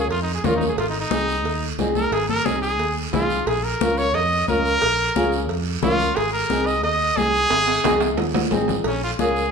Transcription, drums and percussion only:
0.10 cowbell, high conga, long guiro
0.44 high conga, low conga, low timbale, short guiro
0.61 high conga, short guiro
0.78 cowbell, high conga, long guiro
1.11 high conga, short guiro
1.29 short guiro
1.45 cowbell, high conga, long guiro
1.79 high conga, low timbale, short guiro
1.95 high conga, short guiro
2.12 cowbell, high conga, long guiro
2.29 high conga
2.46 high conga, short guiro
2.63 short guiro
2.79 cowbell, high conga, long guiro
3.13 high conga, low conga, low timbale, short guiro
3.30 short guiro
3.47 cowbell, high conga, long guiro
3.81 high conga, short guiro
3.97 short guiro
4.14 cowbell, high conga, long guiro
4.48 high conga, short guiro
4.65 short guiro
4.82 cowbell, high conga, long guiro
5.16 high conga, short guiro
5.32 short guiro
5.49 cowbell, high conga, long guiro
5.83 high conga, low conga, low timbale, short guiro
6.00 short guiro
6.16 cowbell, high conga, long guiro
6.50 high conga, short guiro
6.67 short guiro
6.83 cowbell, high conga, long guiro
7.17 high conga, short guiro
7.34 short guiro
7.50 cowbell, high conga, high timbale, long guiro
7.68 high timbale
7.84 high conga, low conga, high timbale, short guiro
8.00 high timbale, short guiro
8.17 cowbell, high conga, low timbale, long guiro
8.34 high conga, low timbale
8.51 high conga, low timbale, short guiro
8.68 low conga, low timbale, short guiro
8.84 cowbell, high conga, long guiro
9.19 high conga, short guiro
9.36 short guiro

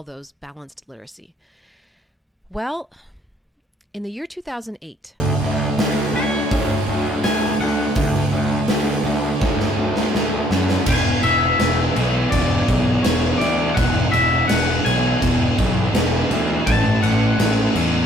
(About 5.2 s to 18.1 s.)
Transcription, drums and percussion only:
5.79 snare, open hi-hat
6.51 kick, open hi-hat
7.24 snare, open hi-hat
7.95 kick, open hi-hat
8.15 snare
8.68 snare, open hi-hat
9.41 kick, snare
9.60 snare
9.96 snare
10.15 snare
10.51 snare
10.69 snare
10.86 kick, crash
11.23 crash
11.59 snare, crash
11.96 crash
12.32 kick, crash
12.68 kick, crash
13.04 snare, crash
13.41 crash
13.77 kick, crash
14.13 crash
14.49 snare, crash
14.86 crash
15.22 kick, crash
15.59 kick, crash
15.95 snare, crash
16.31 crash
16.67 kick, crash
17.03 crash
17.40 snare, crash
17.76 crash

